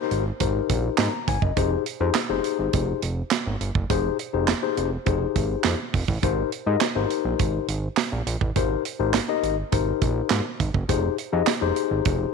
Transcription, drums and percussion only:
0.11 closed hi-hat medium
0.40 kick loud
0.40 closed hi-hat medium
0.70 kick medium
0.70 closed hi-hat loud
0.98 snare loud
0.98 clap loud
0.98 closed hi-hat loud
1.28 kick loud
1.28 closed hi-hat medium
1.42 kick loud
1.57 kick loud
1.57 closed hi-hat medium
1.86 closed hi-hat medium
2.14 snare loud
2.14 clap loud
2.14 closed hi-hat loud
2.44 closed hi-hat medium
2.73 kick loud
2.73 closed hi-hat medium
3.02 closed hi-hat medium
3.31 snare loud
3.31 clap loud
3.31 closed hi-hat loud
3.61 closed hi-hat medium
3.75 kick loud
3.90 kick loud
3.90 closed hi-hat medium
4.19 closed hi-hat medium
4.48 snare loud
4.48 clap loud
4.48 closed hi-hat loud
4.77 closed hi-hat medium
5.06 kick loud
5.06 closed hi-hat medium
5.36 kick medium
5.36 closed hi-hat medium
5.64 snare loud
5.64 clap medium
5.64 closed hi-hat loud
5.94 kick loud
5.94 open hi-hat medium
6.08 kick loud
6.23 kick loud
6.23 closed hi-hat medium
6.52 closed hi-hat medium
6.81 snare loud
6.81 clap loud
6.81 closed hi-hat loud
7.10 closed hi-hat medium
7.39 kick loud
7.39 closed hi-hat medium
7.69 closed hi-hat medium
7.97 snare loud
7.97 clap medium
7.97 closed hi-hat loud
8.27 closed hi-hat medium
8.41 kick loud
8.56 kick loud
8.56 closed hi-hat loud
8.85 closed hi-hat medium
9.14 snare loud
9.14 clap loud
9.14 closed hi-hat loud
9.44 closed hi-hat medium
9.72 kick loud
9.72 closed hi-hat medium
10.02 kick medium
10.02 closed hi-hat medium
10.30 snare loud
10.30 clap loud
10.30 closed hi-hat medium
10.60 kick loud
10.60 closed hi-hat medium
10.74 kick loud
10.89 kick loud
10.89 closed hi-hat loud
11.18 closed hi-hat medium
11.47 snare loud
11.47 clap loud
11.47 closed hi-hat loud
11.76 closed hi-hat medium
12.05 kick loud
12.05 closed hi-hat medium

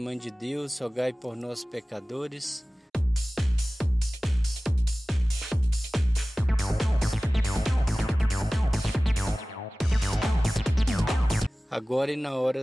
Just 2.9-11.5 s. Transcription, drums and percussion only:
2.95 kick loud
2.95 closed hi-hat medium
3.16 closed hi-hat medium
3.16 open hi-hat loud
3.38 kick loud
3.38 snare loud
3.38 closed hi-hat medium
3.58 closed hi-hat medium
3.58 open hi-hat loud
3.80 kick loud
3.80 closed hi-hat medium
4.01 closed hi-hat medium
4.01 open hi-hat loud
4.13 closed hi-hat soft
4.23 kick loud
4.23 snare loud
4.23 closed hi-hat medium
4.44 closed hi-hat medium
4.44 open hi-hat loud
4.56 closed hi-hat soft
4.66 kick loud
4.66 closed hi-hat medium
4.78 closed hi-hat soft
4.87 closed hi-hat medium
4.87 open hi-hat loud
5.09 kick loud
5.09 snare loud
5.09 closed hi-hat medium
5.30 open hi-hat loud
5.30 open hi-hat medium
5.41 snare soft
5.52 kick loud
5.52 closed hi-hat medium
5.63 closed hi-hat soft
5.72 closed hi-hat medium
5.72 open hi-hat loud
5.84 closed hi-hat soft
5.94 kick loud
5.94 snare loud
5.94 closed hi-hat medium
6.15 snare medium
6.15 closed hi-hat medium
6.15 open hi-hat loud
6.37 kick loud
6.37 closed hi-hat medium
6.59 closed hi-hat medium
6.59 open hi-hat loud
6.80 kick loud
6.80 snare loud
6.80 closed hi-hat medium
7.01 closed hi-hat medium
7.01 open hi-hat loud
7.23 kick loud
7.23 closed hi-hat medium
7.44 closed hi-hat medium
7.44 open hi-hat loud
7.56 closed hi-hat soft
7.66 kick loud
7.66 snare loud
7.66 closed hi-hat medium
7.87 closed hi-hat medium
7.87 open hi-hat loud
8.00 closed hi-hat soft
8.09 kick loud
8.09 closed hi-hat medium
8.20 closed hi-hat soft
8.30 closed hi-hat medium
8.30 open hi-hat loud
8.52 kick loud
8.52 snare loud
8.52 closed hi-hat medium
8.73 open hi-hat loud
8.73 open hi-hat medium
8.85 snare soft
8.95 kick loud
8.95 closed hi-hat medium
9.07 closed hi-hat soft
9.16 closed hi-hat medium
9.16 open hi-hat loud
9.27 closed hi-hat soft
9.80 kick loud
9.80 closed hi-hat medium
9.80 crash loud
10.02 closed hi-hat medium
10.02 open hi-hat loud
10.13 closed hi-hat medium
10.23 kick loud
10.23 snare loud
10.23 clap loud
10.23 closed hi-hat medium
10.23 mid tom medium
10.45 closed hi-hat medium
10.45 open hi-hat loud
10.56 closed hi-hat medium
10.66 kick loud
10.66 closed hi-hat medium
10.87 closed hi-hat medium
10.87 open hi-hat loud
10.87 mid tom medium
10.99 closed hi-hat medium
10.99 closed hi-hat soft
11.09 kick loud
11.09 snare loud
11.09 clap loud
11.09 closed hi-hat medium
11.30 closed hi-hat medium
11.30 open hi-hat loud
11.41 closed hi-hat soft
11.41 closed hi-hat medium

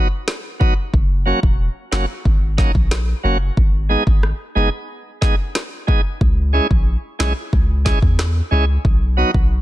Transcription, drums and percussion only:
0.28 cross-stick medium
0.28 snare loud
0.61 kick medium
0.94 kick loud
1.43 kick medium
1.92 cross-stick medium
1.92 snare loud
2.25 kick medium
2.58 kick medium
2.58 snare medium
2.75 kick medium
2.91 cross-stick medium
2.91 snare loud
3.57 kick loud
4.07 kick medium
4.23 cross-stick medium
5.22 kick medium
5.22 snare medium
5.55 cross-stick medium
5.55 snare loud
5.88 kick medium
6.21 kick loud
6.71 kick medium
7.20 cross-stick medium
7.20 snare loud
7.53 kick medium
7.86 kick medium
7.86 snare medium
8.02 kick medium
8.19 cross-stick medium
8.19 snare loud
8.85 kick loud
9.34 kick medium

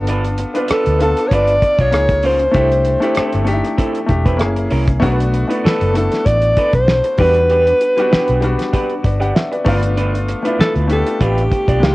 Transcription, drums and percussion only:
0.07 closed hi-hat medium
0.25 closed hi-hat medium
0.38 closed hi-hat medium
0.55 closed hi-hat medium
0.68 cross-stick loud
0.68 closed hi-hat medium
0.86 closed hi-hat medium
1.00 closed hi-hat medium
1.17 cross-stick soft
1.17 closed hi-hat medium
1.31 kick medium
1.31 closed hi-hat medium
1.47 closed hi-hat medium
1.62 kick medium
1.62 closed hi-hat medium
1.79 kick medium
1.79 closed hi-hat soft
1.92 cross-stick medium
1.92 closed hi-hat medium
2.09 kick medium
2.09 closed hi-hat soft
2.23 open hi-hat medium
2.39 closed hi-hat medium
2.54 kick loud
2.54 closed hi-hat medium
2.72 closed hi-hat medium
2.85 closed hi-hat medium
3.02 closed hi-hat medium
3.15 cross-stick loud
3.15 closed hi-hat medium
3.33 closed hi-hat soft
3.47 closed hi-hat medium
3.65 cross-stick soft
3.65 closed hi-hat medium
3.78 kick medium
3.78 closed hi-hat medium
3.95 closed hi-hat medium
4.09 kick medium
4.09 closed hi-hat medium
4.26 kick medium
4.26 closed hi-hat soft
4.39 cross-stick medium
4.39 closed hi-hat medium
4.57 closed hi-hat soft
4.71 open hi-hat medium
4.88 kick medium
4.88 closed hi-hat medium
5.02 kick loud
5.02 closed hi-hat medium
5.20 closed hi-hat medium
5.34 closed hi-hat medium
5.51 closed hi-hat medium
5.66 snare loud
5.81 closed hi-hat soft
5.95 closed hi-hat medium
6.12 snare soft
6.12 closed hi-hat medium
6.26 kick medium
6.26 closed hi-hat medium
6.42 closed hi-hat soft
6.57 kick medium
6.57 closed hi-hat medium
6.73 kick medium
6.73 closed hi-hat soft
6.88 snare medium
7.04 closed hi-hat soft
7.18 kick loud
7.18 open hi-hat medium
7.34 closed hi-hat medium
7.50 closed hi-hat medium
7.67 closed hi-hat medium
7.81 closed hi-hat medium
7.97 closed hi-hat medium
8.13 snare loud
8.28 closed hi-hat soft
8.42 closed hi-hat medium
8.59 snare soft
8.59 closed hi-hat medium
8.74 kick medium
8.74 closed hi-hat medium
8.90 closed hi-hat soft
9.04 kick medium
9.04 closed hi-hat medium
9.22 closed hi-hat soft
9.36 snare medium
9.53 closed hi-hat soft
9.66 kick loud
9.66 open hi-hat medium
9.83 closed hi-hat medium
9.97 closed hi-hat medium
10.15 closed hi-hat medium
10.28 closed hi-hat medium
10.45 closed hi-hat medium
10.61 snare loud
10.75 closed hi-hat medium
10.90 closed hi-hat medium
11.07 closed hi-hat medium
11.21 kick medium
11.21 closed hi-hat medium
11.38 closed hi-hat medium
11.51 kick medium
11.51 closed hi-hat medium
11.68 kick medium
11.68 closed hi-hat soft
11.83 snare medium

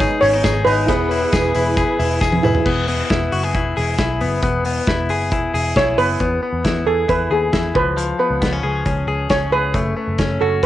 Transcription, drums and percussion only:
0.00 kick loud
0.00 hi-hat pedal medium
0.00 ride soft
0.00 tambourine medium
0.22 open hi-hat medium
0.22 tambourine medium
0.44 kick loud
0.44 snare loud
0.44 ride medium
0.44 tambourine medium
0.67 open hi-hat medium
0.67 tambourine medium
0.88 kick loud
0.88 hi-hat pedal medium
0.88 ride medium
0.88 tambourine soft
1.11 open hi-hat medium
1.11 tambourine soft
1.32 kick loud
1.32 snare loud
1.32 hi-hat pedal medium
1.32 ride medium
1.32 tambourine medium
1.55 open hi-hat medium
1.55 tambourine medium
1.77 kick loud
1.77 hi-hat pedal medium
1.77 ride soft
1.77 tambourine medium
2.00 open hi-hat medium
2.00 tambourine soft
2.21 kick loud
2.21 snare medium
2.21 tambourine medium
2.32 high tom medium
2.43 mid tom medium
2.43 tambourine medium
2.55 floor tom medium
2.66 kick loud
2.66 crash medium
2.88 open hi-hat medium
3.10 kick loud
3.10 snare loud
3.10 closed hi-hat medium
3.32 open hi-hat medium
3.55 kick loud
3.55 closed hi-hat medium
3.77 open hi-hat medium
3.98 kick medium
3.98 snare medium
3.98 closed hi-hat medium
4.21 open hi-hat medium
4.43 kick loud
4.43 closed hi-hat medium
4.65 open hi-hat medium
4.87 kick loud
4.87 snare loud
4.87 closed hi-hat medium
5.09 open hi-hat medium
5.31 kick loud
5.31 closed hi-hat medium
5.54 open hi-hat medium
5.76 kick medium
5.76 snare medium
5.76 closed hi-hat medium
5.98 open hi-hat medium
6.20 kick medium
6.20 closed hi-hat medium
6.64 kick medium
6.64 snare medium
6.64 closed hi-hat medium
7.09 kick medium
7.09 closed hi-hat soft
7.53 kick medium
7.53 snare medium
7.53 closed hi-hat medium
7.75 kick medium
7.97 closed hi-hat medium
8.42 kick loud
8.42 snare medium
8.42 closed hi-hat medium
8.85 kick medium
8.85 closed hi-hat medium
9.29 kick medium
9.29 snare medium
9.29 closed hi-hat medium
9.74 kick loud
9.74 closed hi-hat medium
10.18 kick medium
10.18 snare loud
10.18 closed hi-hat medium

